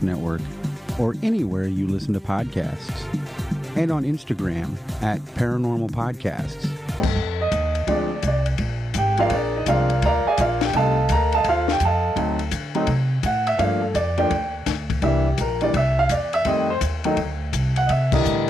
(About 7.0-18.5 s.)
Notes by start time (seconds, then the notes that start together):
Already playing: G2
7.03 A4, kick, crash
7.16 F2
7.41 D#5
7.52 D#2, kick, hi-hat pedal, ride
7.75 ride
7.87 D2 F3 G#3 C4 D4, kick, ride
7.91 D5
8.22 C2, kick, hi-hat pedal, ride
8.28 D5
8.46 ride
8.58 A#1, kick, ride
8.94 G#1 G5, kick, hi-hat pedal, ride
8.98 G4
9.17 F3 G#3 C4 F4 A#4 D5 F5, ride
9.29 A#1 D4 C#5, kick, ride
9.33 G#4 A#4 D5
9.56 D#4 D#5
9.66 C2 F3 G#3 C4 D4 F4 A#4 D5 F5, kick, hi-hat pedal, ride
9.90 ride
10.02 D2 A#4 D5 A#5, kick, ride
10.06 F5
10.25 G#4 D5 F5 G#5, muted upright bass stroke
10.37 A#1 F4 A#4 D5 F5, kick, hi-hat pedal, ride
10.61 G4 G5, snare, ride
10.73 C2 G3 A3 C4 D#4 A4 D#5 F5 A5, kick, ride
11.09 D2 A#5, kick, hi-hat pedal, ride
11.13 A#4
11.32 A4 D#5 F5 A5, ride
11.44 D#2 C5, kick, ride
11.49 F4 A4 F5
11.68 G4 G5, snare
11.80 F2, kick, hi-hat pedal, ride
11.85 A4 D#5 F5 A5
12.16 D2 F#3 A3 C4 D#4, kick, ride
12.39 ride
12.51 D3, kick, hi-hat pedal, ride
12.75 F#3 A3 C4 D#4, ride
12.87 C3, kick, ride
13.23 A2 F#5, kick, hi-hat pedal, ride
13.47 E5, ride
13.58 G2 F3 A3 A#3 D4 F5, kick, ride
13.81 A4
13.94 F2 D5, kick, hi-hat pedal, ride
14.18 F3 A3 A#3 D4 G5, ride
14.30 D#2, kick, ride
14.66 D2, kick, snare, hi-hat pedal, ride
14.90 kick, ride
15.02 C2 E3 G3 A#3 D4 E5, kick, ride
15.27 G4
15.38 A#1 A#4, kick, hi-hat pedal, ride
15.61 E3 G3 A#3 D4 D5, ride
15.74 C2 E5, kick, ride
15.99 F5
16.09 E2 D5, kick, hi-hat pedal, ride
16.33 E5, ride
16.45 F2 D#3 G3 A3 C4 D#5, kick, ride
16.70 C5
16.81 D#2, kick, hi-hat pedal, ride
17.04 D#3 F#3 A3 D#4, ride
17.17 D2, kick, ride
17.53 C2, kick, hi-hat pedal, ride
17.76 F#5, ride
17.86 C3 D#5, kick, ride
17.90 E5
18.12 D3 E3 G3 A#4 D#5, kick, crash
18.25 A2, hi-hat pedal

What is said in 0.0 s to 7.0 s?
Network or anywhere you listen to podcasts, and on Instagram at Paranormal Podcasts.